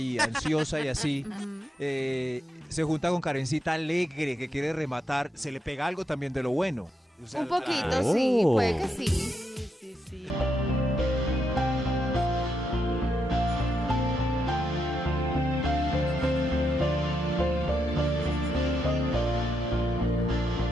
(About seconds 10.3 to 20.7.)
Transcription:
Already playing: C3 D#3 G3 A#3 C4 D#4 G4 C5
10.40 C2 G4 D5
10.69 C2 C4
10.98 C2 G3 A#3 D#4 G4 C5 F5
11.27 C2 D#4
11.55 C2 G3 A#3 C4 D#4 G5
11.59 G4
11.85 C2 C4
12.14 A#1 A#2 F3 A#3 D4 F4 A4 F5
12.43 A#3 D4 A4
12.72 A#1 F4 D6
13.02 A#1 A#3
13.30 A#1 F3 A#3 D4 A4 F5
13.60 A#1 D4
13.88 A#1 F3 A#3 C4 D4 A4 A5
14.18 A#1 C4
14.47 D2 D3 F3 A3 C4 F4 A4 C5 G5
14.76 A3 C4 A4
15.05 D2 F4 F6
15.34 D2 C4
15.63 D2 F3 A3 C4 D4 F5
15.67 A4
15.92 D2 D4 C5
16.21 D2 F3 A3 C4 C5
16.25 A4
16.51 D2 C4
16.79 D2 D3 F3 A#3 F4 D5
16.83 D4 A4
17.38 D2 F4 C5 D6
17.58 F6
17.67 D2 A#3 D5
17.78 G6
17.96 D2 F3 A#3 D4 A4 D5
18.26 D2 D4
18.54 D2 F3 A#3 C4 D4 A4
18.84 D2 C4 D#5
19.11 A#1 A#2 F3 A#3 F4 D5
19.16 D4 A4
19.72 A#1 F4
20.01 A#1 A#3
20.29 A#1 F3 A#3 D4
20.33 A4
20.59 A#1 D4

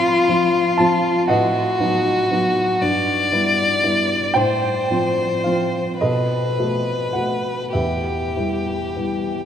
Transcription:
Already playing: A2 F3 C4 F4 F5 A5 B5 C6
0.28 F3 C4 F4
0.78 F3 C4 F4 A5
1.28 A2 F#4 B4 D#5 F#5
1.79 F#3 B3 D#4
2.31 F#3 B3 D#4
2.81 G2 D5
3.32 G3 B3 E4
3.83 G3 B3 E4
4.34 A2 C5 G5
4.91 F3 C4 F4
5.44 F3 C4 F4 F5
6.00 B2 A4 B4 D#5
6.59 A3 B3 F#4
7.13 A3 B3 F#4 F#5
7.73 E2 G4 B4 E5
8.36 G3 B3 E4
8.96 G3 B3 E4

